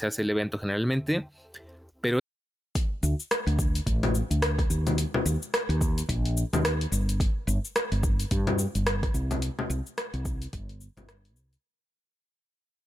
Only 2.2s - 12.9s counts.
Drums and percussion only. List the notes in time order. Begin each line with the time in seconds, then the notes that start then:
2.75 kick, open hi-hat, cabasa
3.03 cabasa
3.20 cabasa
3.31 cross-stick, open hi-hat, cabasa
3.47 open hi-hat
3.59 kick, cabasa
3.75 open hi-hat, cabasa
3.87 kick, open hi-hat, cabasa
4.03 open hi-hat, low conga
4.15 cabasa
4.31 open hi-hat, cabasa
4.42 cross-stick, open hi-hat, cabasa
4.59 kick, cross-stick, open hi-hat
4.70 cabasa
4.87 open hi-hat, low conga, cabasa
4.98 open hi-hat, cabasa
5.14 cross-stick, low conga
5.26 cabasa
5.42 cabasa
5.54 cross-stick, open hi-hat, cabasa
5.70 open hi-hat
5.81 kick, cabasa
5.98 open hi-hat, cabasa
6.09 kick, open hi-hat, cabasa
6.25 open hi-hat
6.37 cabasa
6.53 open hi-hat, low conga, cabasa
6.65 cross-stick, open hi-hat, cabasa
6.81 open hi-hat
6.93 cabasa
7.09 open hi-hat, cabasa
7.20 kick, open hi-hat, cabasa
7.48 cabasa
7.65 cabasa
7.76 cross-stick, open hi-hat, cabasa
7.92 open hi-hat
8.03 kick, cabasa
8.20 open hi-hat, cabasa
8.31 kick, open hi-hat, cabasa
8.47 open hi-hat, low conga
8.59 cabasa
8.75 open hi-hat, cabasa
8.87 cross-stick, open hi-hat, cabasa
9.03 kick, cross-stick, open hi-hat
9.14 cabasa
9.31 open hi-hat, low conga, cabasa
9.42 open hi-hat, cabasa
9.59 cross-stick, low conga
9.70 cabasa
9.86 cabasa
9.98 cross-stick, open hi-hat, cabasa
10.14 open hi-hat
10.25 kick, cabasa
10.42 open hi-hat, cabasa
10.53 kick, open hi-hat, cabasa
10.69 open hi-hat
10.81 cabasa
10.97 open hi-hat, low conga, cabasa
11.09 cross-stick, open hi-hat, cabasa
11.25 open hi-hat
11.36 cabasa
11.53 open hi-hat, cabasa